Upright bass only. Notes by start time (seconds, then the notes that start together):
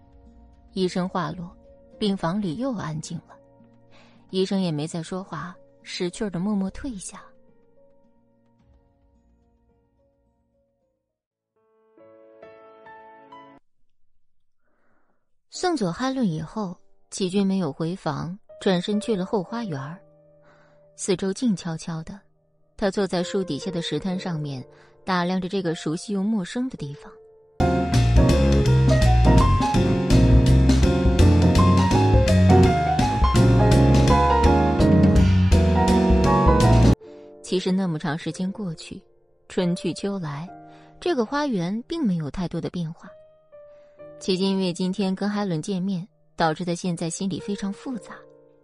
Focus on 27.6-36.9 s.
Already playing: D#2
27.92 A#1
28.29 C#2
28.65 C2
29.01 A#1
29.37 F#1
29.60 muted upright bass stroke
29.74 G#1
29.97 muted upright bass stroke
30.10 A#1
30.47 C2
30.82 D#2
31.19 F2
31.56 F#2
31.91 G#2
32.26 F#2
32.63 D#2
32.99 G#1
33.22 muted upright bass stroke
33.34 A#1
33.71 C2
34.07 C#2
34.43 D#2
34.79 F2
35.15 F#2
35.51 E2
35.87 D#2
36.24 C#2
36.60 A#1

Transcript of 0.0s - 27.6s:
医生话落，病房里又安静了。医生也没再说话，识趣的默默退下。送走哈伦以后，齐军没有回房，转身去了后花园。四周静悄悄的，他坐在树底下的石滩上面，打量着这个熟悉又陌生的地方。